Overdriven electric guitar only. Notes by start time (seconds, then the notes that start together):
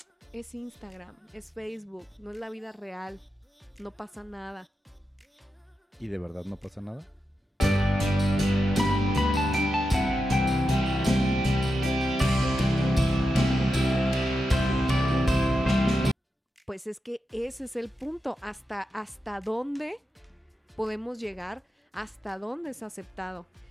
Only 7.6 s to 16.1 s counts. Already playing: G3 G4
7.62 G2
8.01 G3
8.39 B3
8.76 G4
9.16 B3
9.53 G4
9.91 C3
10.30 E3
10.68 G3
11.06 G4
11.45 G3
11.83 G4
12.21 C3
12.59 E3
12.97 E4
13.35 G3
13.74 E4
14.12 G3
14.50 C3
14.90 E3
15.28 E4
15.67 G3
16.05 E4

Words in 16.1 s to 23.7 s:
Pues es que ese es el punto, hasta, hasta dónde podemos llegar, hasta dónde es aceptado.